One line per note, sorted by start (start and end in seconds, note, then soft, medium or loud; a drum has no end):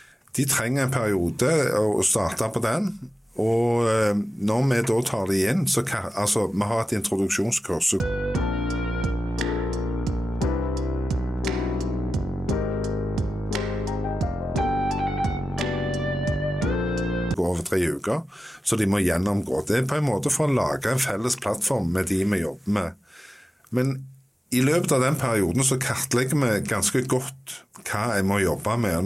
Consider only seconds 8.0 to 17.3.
8.00 8.32 G1 medium
8.00 8.36 G3 medium
8.00 8.36 B3 medium
8.00 8.36 D4 medium
8.00 8.36 F#4 medium
8.00 8.36 A4 medium
8.00 8.35 B4 medium
8.00 kick medium
8.00 closed hi-hat soft
8.35 10.04 A#1 medium
8.35 9.27 A#3 medium
8.35 9.27 C4 medium
8.35 9.28 D4 medium
8.35 9.28 F4 medium
8.35 9.09 A#4 medium
8.35 kick medium
8.35 closed hi-hat medium
8.39 9.29 A5 medium
8.70 closed hi-hat soft
9.04 kick medium
9.04 closed hi-hat soft
9.38 10.30 A#3 medium
9.38 10.30 C4 medium
9.38 10.31 D4 medium
9.38 10.31 F4 medium
9.38 9.46 G#4 medium
9.38 finger snap medium
9.38 closed hi-hat medium
9.48 10.35 A4 medium
9.73 closed hi-hat soft
10.07 10.39 A#1 medium
10.07 kick medium
10.07 closed hi-hat soft
10.41 11.07 C2 medium
10.41 11.33 G3 medium
10.41 11.34 C4 medium
10.41 11.34 D4 medium
10.41 11.34 E4 medium
10.41 11.35 B4 medium
10.41 kick medium
10.41 closed hi-hat medium
10.77 closed hi-hat soft
11.10 12.11 B1 medium
11.10 kick medium
11.10 closed hi-hat soft
11.43 12.36 G3 medium
11.43 12.37 C4 medium
11.43 12.37 D4 medium
11.43 11.52 D#4 soft
11.43 finger snap medium
11.43 closed hi-hat medium
11.48 12.38 F#4 medium
11.54 12.41 E4 medium
11.81 closed hi-hat soft
12.14 12.46 F#1 medium
12.14 kick medium
12.14 closed hi-hat soft
12.48 14.17 G#1 medium
12.48 13.40 G#3 medium
12.48 13.41 C4 medium
12.48 13.41 D#4 medium
12.48 13.41 G4 medium
12.48 kick medium
12.48 closed hi-hat medium
12.52 13.42 A#4 medium
12.84 closed hi-hat soft
13.18 kick medium
13.18 closed hi-hat soft
13.51 14.43 G#3 medium
13.51 14.44 C4 medium
13.51 14.44 D#4 medium
13.51 14.45 G4 medium
13.51 closed hi-hat medium
13.55 13.88 C5 medium
13.55 finger snap medium
13.87 14.03 G5 soft
13.87 14.03 A#5 medium
13.87 closed hi-hat soft
14.04 14.21 D#5 soft
14.04 14.20 G5 medium
14.21 14.52 F1 medium
14.21 14.38 D5 soft
14.21 14.38 F5 medium
14.21 kick medium
14.21 closed hi-hat soft
14.39 14.72 C5 soft
14.39 14.71 D#5 medium
14.54 15.21 G1 medium
14.54 15.48 F#3 medium
14.54 15.47 G3 medium
14.54 14.62 A#3 soft
14.54 15.48 D4 medium
14.54 kick medium
14.54 closed hi-hat medium
14.58 15.51 B3 medium
14.58 15.49 A4 medium
14.58 14.90 G5 medium
14.91 14.98 A5 medium
14.91 closed hi-hat soft
14.99 15.07 G5 medium
15.07 15.16 F#5 medium
15.18 15.25 G5 medium
15.24 16.24 F#1 medium
15.24 15.34 F#5 medium
15.24 kick medium
15.24 closed hi-hat soft
15.58 16.50 G3 medium
15.58 16.51 B3 medium
15.58 16.51 D4 medium
15.58 16.52 F#4 medium
15.58 16.52 B4 medium
15.58 16.62 D5 medium
15.58 finger snap medium
15.58 closed hi-hat medium
15.94 closed hi-hat soft
16.27 16.59 G1 medium
16.27 kick medium
16.27 closed hi-hat soft
16.62 17.34 A#1 medium
16.62 17.34 A#3 medium
16.62 17.34 C4 medium
16.62 17.34 D4 medium
16.62 17.34 F4 medium
16.62 16.70 G#4 medium
16.62 17.34 C5 medium
16.62 kick medium
16.62 closed hi-hat medium
16.72 17.34 A4 medium
16.98 closed hi-hat soft
17.31 closed hi-hat soft